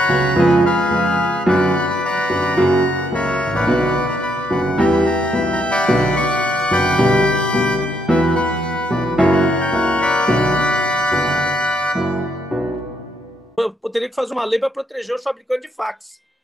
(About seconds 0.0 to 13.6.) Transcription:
Already playing: bandoneon B4 C#5 F#5 A#5
0.09 grand piano C#2 C#3 F#3 B3 F#4
0.36 grand piano F2 C#3 F3 G#3 B3 F4, bandoneon G#4 B4 D#5
0.66 bandoneon G#4 B4 F5
0.91 grand piano F2 C#3 F3 G#3 B3 F4
1.46 grand piano F#2 D3 F#3 B3 F#4, bandoneon B4 D5 F#5
1.90 bandoneon B5
2.05 bandoneon D5 F#5 A#5
2.29 grand piano F#2 D3 F#3 B3 F#4
2.57 grand piano F#2 C#3 F#3 A#3 F#4
3.12 grand piano C#2 C#3 F#3 A#3 F#4, bandoneon A#4 C#5 E5
3.47 grand piano G#1
3.54 grand piano A1, bandoneon B4 D5 F#5
3.60 grand piano A#1
3.67 grand piano B1 B2 D3 F#3 B3 F#4
4.09 bandoneon A#5
4.23 bandoneon B5
4.50 grand piano F#1 F#2 D3 F#3 B3 F#4, bandoneon F#5
4.78 grand piano E2 E3 G3 B3 G4, bandoneon E5 G5 A#5
4.93 bandoneon B5
5.06 bandoneon A#5
5.33 grand piano B1 B2 E3 G3 B3 G4, bandoneon B5
5.53 bandoneon A#5
5.71 bandoneon D5 F#5 B5
5.88 grand piano B1 B2 D3 F#3 B3 F#4
6.16 bandoneon F#5 C#6
6.71 grand piano F#1 F#2 D3 F#3 B3 F#4, bandoneon G5 B5 D6
6.98 grand piano B1 B2 D3 G3 B3 G4
7.53 grand piano B1 B2 D3 G3 B3 G4
7.81 bandoneon G5
8.08 grand piano E2 E3 F#3 B3 F#4, bandoneon B4 E5
8.35 bandoneon B4 F#5
8.90 grand piano B1 B2 E3 F#3 B3 F#4, bandoneon D5
9.18 grand piano F#2 C#3 F#3 A#3 E4, bandoneon A#4 C#5 E5
9.32 bandoneon F#5
9.61 bandoneon G5
9.73 grand piano C#2 C#3 F#3 A#3 E4, bandoneon F#5
10.02 bandoneon D5 F#5 B5
10.28 grand piano B1 B2 D3 F#3 B3 F#4
11.11 grand piano F#1 F#2 D3 F#3 B3 F#4
11.95 grand piano F#2 C#3 F#3 A#3 E4
12.51 grand piano B1 B3 D4 F#4

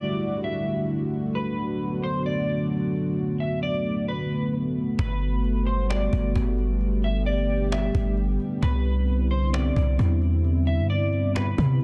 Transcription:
Already playing: analog synth pad D3 G3 A3 E4 F#4
0.00 clean electric guitar D5
0.44 clean electric guitar E5
1.35 analog synth pad F#3 A3 B3 F#4, clean electric guitar B4
2.03 clean electric guitar C5
2.26 clean electric guitar D5
3.40 clean electric guitar E5
3.63 clean electric guitar D5
4.08 clean electric guitar B4
4.99 808-style bass G1, analog synth pad G3 F#4, clean electric guitar B4, cajon bass
5.21 cajon slap
5.44 cajon slap
5.67 clean electric guitar C5, cajon slap
5.90 clean electric guitar D5, cajon slap
6.13 808-style bass G1, cajon bass
6.36 808-style bass G1, cajon bass
6.58 cajon slap
6.81 analog synth pad G4, cajon slap
7.03 clean electric guitar E5, cajon slap
7.26 clean electric guitar D5, cajon slap
7.72 clean electric guitar E5, cajon slap
7.95 808-style bass G1, cajon bass
8.17 cajon slap
8.40 cajon slap
8.63 808-style bass C2, analog synth pad D3 C4 E4, clean electric guitar B4, cajon bass
8.85 cajon slap
9.08 cajon slap
9.31 clean electric guitar C5, cajon slap
9.53 clean electric guitar D5, cajon slap
9.76 808-style bass C2, cajon bass
9.99 808-style bass E2, cajon bass
10.22 cajon slap
10.44 cajon slap
10.67 clean electric guitar E5, cajon slap
10.78 808-style bass G2
10.90 clean electric guitar D5, cajon slap
11.13 cajon slap
11.35 clean electric guitar B4, cajon slap
11.58 808-style bass C3, cajon bass
11.64 cajon slap
11.69 cajon slap
11.75 cajon slap

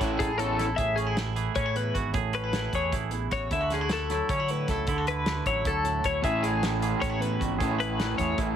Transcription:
Already playing: clean electric guitar A2 E4
0.00 fingered electric bass A1, clean electric guitar E3, overdriven electric guitar C#4 E4 A4 C#5, kick, snare, closed hi-hat
0.19 fingered electric bass A1, clean electric guitar G#4 A4, kick, closed hi-hat
0.38 clean electric guitar E2 A4, overdriven electric guitar C#4 E4 A4 C#5, closed hi-hat
0.59 clean electric guitar E4, snare, closed hi-hat
0.76 fingered electric bass A1, clean electric guitar A2 G#4 E5, kick, closed hi-hat
0.96 clean electric guitar C#4 G#4, closed hi-hat
1.07 clean electric guitar E4
1.17 snare, closed hi-hat
1.36 clean electric guitar E3 G#4, closed hi-hat
1.55 fingered electric bass A2, clean electric guitar C#4 C#5, kick, closed hi-hat
1.66 clean electric guitar E4
1.76 clean electric guitar E2 B4, closed hi-hat
1.94 fingered electric bass G#1, clean electric guitar F#4, kick, closed hi-hat
2.13 fingered electric bass A1, clean electric guitar A2 G#4, kick, closed hi-hat
2.33 clean electric guitar C#4 B4, closed hi-hat
2.44 clean electric guitar E4
2.53 snare, closed hi-hat
2.73 fingered electric bass E2, clean electric guitar E3 G#4 C#5, kick, closed hi-hat
2.92 fingered electric bass A1, clean electric guitar E4, kick, closed hi-hat
3.11 clean electric guitar E2, closed hi-hat
3.31 fingered electric bass A1, clean electric guitar F#4 C#5, kick, snare, closed hi-hat
3.51 fingered electric bass D2, clean electric guitar D3 E4 E5, kick, closed hi-hat
3.61 clean electric guitar F#4
3.70 clean electric guitar C#4 G#4, snare, closed hi-hat
3.81 clean electric guitar E4
3.89 clean electric guitar A4, snare, closed hi-hat
4.10 clean electric guitar F#3 E4, snare, closed hi-hat
4.29 fingered electric bass D3, clean electric guitar C#4 C#5, kick, closed hi-hat
4.40 clean electric guitar E4
4.48 clean electric guitar A2 B4, closed hi-hat
4.68 fingered electric bass C#2, clean electric guitar E4 A4, kick, snare, closed hi-hat
4.87 fingered electric bass D2, clean electric guitar D3 E4, kick, closed hi-hat
4.98 clean electric guitar F#4
5.07 clean electric guitar E4 B4, closed hi-hat
5.26 snare, closed hi-hat
5.46 fingered electric bass A1, clean electric guitar F#3 E4 C#5, kick, closed hi-hat
5.65 fingered electric bass D2, clean electric guitar E4 A4, kick, closed hi-hat
5.84 clean electric guitar A2, closed hi-hat
6.04 fingered electric bass D2, clean electric guitar E4 C#5, kick, closed hi-hat
6.22 fingered electric bass A1, overdriven electric guitar A2 E3 A3 C#4 E4, clean electric guitar A2 G#4 E5, kick, closed hi-hat
6.43 clean electric guitar E4 G#4, closed hi-hat
6.63 snare, closed hi-hat
6.82 clean electric guitar E3 G#4, closed hi-hat
6.99 fingered electric bass A2, clean electric guitar C#4 C#5, kick, snare, closed hi-hat
7.10 clean electric guitar E4
7.19 clean electric guitar E2 B4, closed hi-hat
7.39 fingered electric bass G#1, clean electric guitar F#4, kick, closed hi-hat
7.58 fingered electric bass A1, clean electric guitar A2 G#4, overdriven electric guitar A2 E3 A3, kick, closed hi-hat
7.62 overdriven electric guitar C#4 E4
7.79 clean electric guitar E4 B4, closed hi-hat
8.00 snare, closed hi-hat
8.18 fingered electric bass E2, clean electric guitar E3 G#4 C#5, kick, snare, closed hi-hat
8.38 fingered electric bass A1, clean electric guitar E4, kick, closed hi-hat

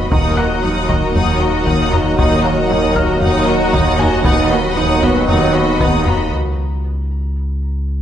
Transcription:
Already playing: viola section F#4, analog synth pad B4, violin section D#5 B5
0.11 sub bass D#1, cello section D#2, double bass section D#2, synth arpeggio sound D#3, trombone section D#3 F#3, analog synth pad F#3 D#4 F#4 A#4, french horn section A#3 D#4, viola section D#4, violin section F#5 D#6, taiko
0.37 synth arpeggio sound A#3, viola section F#4, violin section D#5 A#5, grand piano F#5 F#6
0.63 cello section D#2, double bass section D#2, synth arpeggio sound F#3, viola section D#4, violin section F#5 D#6
0.89 synth arpeggio sound D#3, viola section F#4, violin section D#5 A#5, taiko
1.14 cello section D#2, double bass section D#2, synth arpeggio sound F#3, viola section D#4, violin section F#5 D#6, taiko low
1.40 viola section F#4, violin section D#5 A#5
1.65 cello section D#2, double bass section D#2, synth arpeggio sound D#3, viola section D#4, violin section F#5 D#6, taiko
1.92 viola section F#4, violin section D#5 A#5, taiko low
2.17 cello section D#2, double bass section D#2, synth arpeggio sound D#3, viola section D#4, violin section F#5 D#6, taiko
2.43 synth arpeggio sound A#3, viola section F#4, violin section D#5 A#5
2.68 cello section D#2, double bass section D#2, synth arpeggio sound F#3, viola section D#4, violin section F#5 D#6
2.96 synth arpeggio sound D#3, viola section F#4, violin section D#5 A#5, grand piano F6, taiko
3.21 cello section D#2, double bass section D#2, synth arpeggio sound F#3, viola section D#4, violin section F#5 D#6, taiko low
3.48 viola section F#4, violin section D#5 A#5
3.73 cello section D#2, double bass section D#2, synth arpeggio sound D#3, viola section D#4, violin section F#5 D#6, taiko
3.99 viola section F#4, violin section D#5 A#5, grand piano G#5, taiko low
4.24 cello section D#2, double bass section D#2, trombone section D#3 F#3, french horn section B3 D#4, synth arpeggio sound B3, viola section D#4, analog synth pad B4, violin section F#5 D#6, taiko
4.51 viola section F#4, synth arpeggio sound F#4, violin section D#5 B5
4.77 cello section D#2, double bass section D#2, synth arpeggio sound D#4, viola section D#4, violin section F#5 D#6
5.02 synth arpeggio sound B3, viola section F#4, violin section D#5 B5, taiko
5.28 cello section D#2, double bass section D#2, viola section D#4, synth arpeggio sound D#4, violin section F#5 D#6, taiko low
5.54 viola section F#4, violin section D#5 B5
5.79 cello section D#2, double bass section D#2, synth arpeggio sound B3, viola section D#4, violin section F#5 D#6, taiko
6.05 viola section F#4, violin section D#5 B5, grand piano A#5, taiko low
6.33 sub bass C#2

